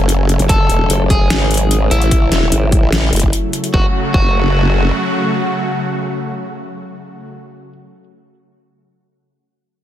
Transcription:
Already playing: supersaw synth C#3 F#3 A3 G#5, clean electric guitar A4
0.00 wobble bass F#1
0.09 closed hi-hat
0.29 closed hi-hat
0.39 wobble bass F#1, closed hi-hat
0.49 wobble bass F#1, clean electric guitar A4, kick, closed hi-hat
0.70 wobble bass E1, closed hi-hat
0.90 wobble bass F#1, closed hi-hat
1.10 clean electric guitar G#4, kick, open hi-hat
1.30 wobble bass G#1, snare, closed hi-hat
1.51 closed hi-hat
1.54 closed hi-hat
1.57 closed hi-hat
1.71 closed hi-hat
1.91 wobble bass A1, clean electric guitar E4, closed hi-hat
2.02 closed hi-hat
2.11 kick, closed hi-hat
2.32 wobble bass E1, snare, closed hi-hat
2.52 wobble bass G#1, closed hi-hat
2.72 kick, open hi-hat
2.83 wobble bass A1
2.92 snare, closed hi-hat
3.13 wobble bass F#1, closed hi-hat
3.16 closed hi-hat
3.20 kick, closed hi-hat
3.33 closed hi-hat
3.53 closed hi-hat
3.64 closed hi-hat
3.73 wobble bass F#1, supersaw synth C#3 F#3 A3 F#4, clean electric guitar F#4, kick
4.14 wobble bass F#1, clean electric guitar F#4, kick

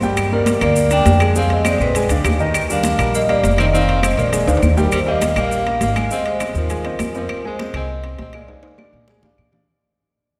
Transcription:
Already playing: upright bass G2
0.02 grand piano G3 G4 G5, high conga, maracas
0.17 high conga, high timbale, claves, maracas
0.32 tenor saxophone G3, grand piano A#3 A#4 D5, vibraphone A#4, high conga
0.46 high conga, high timbale, low timbale, maracas
0.61 upright bass D2, grand piano A#3 A#4 D5, tenor saxophone A#3, vibraphone D5, high conga, high timbale, claves, maracas
0.76 high conga, maracas
0.91 grand piano A#3 A#4 D5, tenor saxophone D4, vibraphone G5, high conga, high timbale, maracas
1.06 upright bass F2, high conga, high timbale, low timbale, maracas
1.20 grand piano G#3 G#4 G#5, high timbale, claves, maracas
1.35 grand piano G#3 G#4 G#5, tenor saxophone C4, vibraphone F5, high conga, maracas
1.50 tenor saxophone C4, vibraphone D#5, high conga, high timbale
1.65 tenor saxophone G#3, grand piano C4 C5 D#5, vibraphone D5, high conga, high timbale, low timbale, claves, maracas
1.79 upright bass A#1, tenor saxophone G#3, vibraphone B4, high conga, maracas
1.95 grand piano G#3 G#4 G#5, high conga, high timbale, maracas
2.09 upright bass D2, grand piano D4 D5 F5, high conga, high timbale, maracas
2.24 upright bass D#2, high conga, high timbale, low timbale, claves, maracas
2.40 grand piano D#3 D#4 D#5, maracas
2.54 high conga, high timbale, claves, maracas
2.69 grand piano G3 G4 A#4, tenor saxophone D4, vibraphone F5, high conga, maracas
2.83 high conga, high timbale, low timbale, maracas
2.98 upright bass A#1, grand piano G3 G4 A#4, high conga, high timbale, claves, maracas
3.14 tenor saxophone A#3, vibraphone D#5, high conga, maracas
3.29 grand piano G3 G4 A#4, tenor saxophone A#3, vibraphone D5, high conga, high timbale
3.43 upright bass F1, high conga, high timbale, low timbale, maracas
3.58 grand piano D#3 D#4 D#5, tenor saxophone C4, vibraphone D#5, high timbale, claves, maracas
3.73 grand piano D#3 D#4 D#5, tenor saxophone C4, vibraphone F5, high conga, maracas
3.88 high conga, high timbale
4.02 grand piano G#3 G#4 C5, tenor saxophone C4, vibraphone D#5, high conga, high timbale, low timbale, claves, maracas
4.17 upright bass A#1, tenor saxophone A#3, vibraphone D5, high conga, maracas
4.32 grand piano G#3 G#4 G#5, high conga, high timbale, maracas
4.47 upright bass D2, grand piano D4 D5 F5, high conga, high timbale, maracas
4.57 high timbale
4.62 upright bass D#2, high conga, claves, maracas
4.77 grand piano G3 G4 G5, tenor saxophone G3, vibraphone A#4, low timbale, maracas
4.91 upright bass D#2, tenor saxophone G3, vibraphone C5, high conga, high timbale, claves, maracas
5.06 grand piano G3 G4 G5, tenor saxophone A#3, vibraphone D#5, high conga
5.21 grand piano A#3 A#4 D#5, high conga, high timbale, low timbale, maracas
5.36 upright bass A#1, grand piano G3 G4 G5, tenor saxophone A#3, vibraphone F5, high conga, high timbale, claves, maracas
5.51 high conga, maracas
5.66 grand piano A#3 A#4 D#5, high conga, high timbale
5.81 upright bass G#1, tenor saxophone A#3, vibraphone F5, high conga, high timbale, low timbale, maracas
5.96 grand piano G#3 G#4 G#5, high conga, high timbale, claves, maracas
6.11 grand piano G#3 G#4 G#5, tenor saxophone C4, vibraphone D#5, high conga, maracas
6.25 tenor saxophone G#3, vibraphone C5, high conga, high timbale
6.40 grand piano C4 C5 D#5, high conga, high timbale, low timbale, claves, maracas
6.54 upright bass D#2, tenor saxophone F3, vibraphone A#4, high conga, maracas
6.69 grand piano G#3 G#4 G#5, high conga, high timbale, maracas
6.85 grand piano C4 C5 D#5, high conga, high timbale
6.99 upright bass F2, high conga, high timbale, low timbale, claves, maracas
7.15 tenor saxophone F3, grand piano C4 C5 D#5, vibraphone A#4, high conga, maracas
7.29 high conga, high timbale, claves
7.45 grand piano G#3 G#4 G#5, tenor saxophone G#3, vibraphone C5, high conga
7.59 grand piano C4 C5 D#5, high conga, high timbale, low timbale
7.74 upright bass C2, grand piano G#3 G#4 G#5, tenor saxophone C4, vibraphone D#5, high conga, high timbale, claves
7.89 high conga
8.04 grand piano C4 C5 D#5, high conga, high timbale
8.19 upright bass A#1, tenor saxophone C4, vibraphone D#5, high conga, high timbale, low timbale
8.33 grand piano G#3 G#4 G#5, tenor saxophone A#3, high conga, high timbale, claves
8.37 vibraphone D5
8.48 grand piano G#3 G#4 G#5, high conga, high timbale
8.63 high conga, high timbale
8.78 grand piano D4 D5 F5, high conga, low timbale, claves
8.93 upright bass A#2, high conga
9.08 grand piano G#3 G#4 G#5, high conga, low timbale
9.23 upright bass G#2, grand piano D4 D5 F5, low conga, low timbale
9.38 upright bass A#2, low conga, claves
9.52 grand piano D4 D5 F5, low conga, low timbale

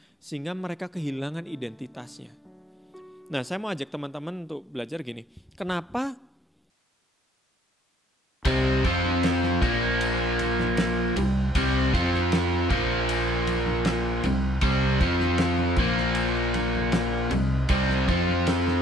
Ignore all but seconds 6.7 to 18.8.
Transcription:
8.44 fingered electric bass C2, overdriven electric guitar C3 G3 C4, transistor combo organ G3 D#4 C5 D#5, kick, ride
8.84 fingered electric bass F2, overdriven electric guitar F3 C4 F4, transistor combo organ F3 C4 F5, kick, ride
9.04 high conga
9.23 snare, ride
9.43 snare, high conga
9.61 fingered electric bass A#1, overdriven electric guitar A#2 F3 A#3, transistor combo organ A#3, kick, ride, low conga
9.65 transistor combo organ A#4
10.01 ride
10.39 ride, high conga
10.59 snare, high conga, low conga
10.77 snare, ride
11.16 fingered electric bass C2, overdriven electric guitar C3 G3, transistor combo organ G3 D#4 C5 G5, ride, high conga, low conga
11.55 fingered electric bass C2, overdriven electric guitar C3 G3 C4, kick, ride
11.93 fingered electric bass F2, overdriven electric guitar F3 C4 F4, transistor combo organ F3 C4 F5, kick, ride
12.13 snare, high conga
12.32 snare, ride
12.52 high conga
12.69 fingered electric bass A#1, overdriven electric guitar A#2 F3 A#3, transistor combo organ F3 A#3 A#4, kick, ride, low conga
13.09 ride
13.47 ride, high conga
13.66 high conga, low conga
13.85 snare, ride
14.24 fingered electric bass C2, overdriven electric guitar C3 G3, transistor combo organ G3 D#4 C5 G5, ride, high conga, low conga
14.61 fingered electric bass C2, overdriven electric guitar C3 G3 C4, kick, ride
15.00 fingered electric bass F2, overdriven electric guitar F3 C4 F4, transistor combo organ F3 C4 F5, kick, ride
15.20 snare, high conga
15.38 snare, ride
15.58 high conga
15.76 fingered electric bass A#1, overdriven electric guitar A#2 F3 A#3, transistor combo organ A#3 A#4, kick, ride, low conga
15.97 snare
16.15 ride
16.54 ride, high conga
16.75 high conga, low conga
16.92 snare, ride
17.31 fingered electric bass C2, overdriven electric guitar C3 G3, transistor combo organ G3 D#4 C5 D#5, ride, high conga, low conga
17.69 fingered electric bass C2, overdriven electric guitar C3 G3 C4, kick, ride
17.90 snare
18.08 fingered electric bass F2, overdriven electric guitar F3 C4 F4, transistor combo organ F3 C4 C5 F5, kick, ride
18.28 high conga
18.47 snare, ride
18.67 snare, high conga

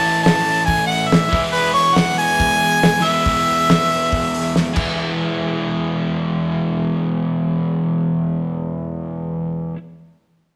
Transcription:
Already playing: overdriven electric guitar A2 E3 A3 C#4 E4, harmonica A5
0.05 open hi-hat
0.23 harmonica A5, snare, open hi-hat
0.48 open hi-hat
0.66 harmonica G#5, kick, open hi-hat
0.87 harmonica F#5
0.91 open hi-hat
1.08 harmonica E5
1.12 snare, open hi-hat
1.29 overdriven electric guitar E3 G#3 B3, kick
1.34 overdriven electric guitar E4, open hi-hat
1.52 harmonica B4, open hi-hat
1.74 harmonica C#5, open hi-hat
1.95 harmonica F#5, snare, open hi-hat
2.18 harmonica G#5, open hi-hat
2.40 kick, open hi-hat
2.63 open hi-hat
2.83 snare, open hi-hat
3.00 overdriven electric guitar E3 G#3
3.04 overdriven electric guitar B3 E4, harmonica E5, open hi-hat
3.25 kick, open hi-hat
3.48 open hi-hat
3.70 snare, open hi-hat
3.92 open hi-hat
4.12 kick, open hi-hat
4.34 open hi-hat
4.56 snare
4.74 overdriven electric guitar E3 G#3 B3 E4, kick, crash

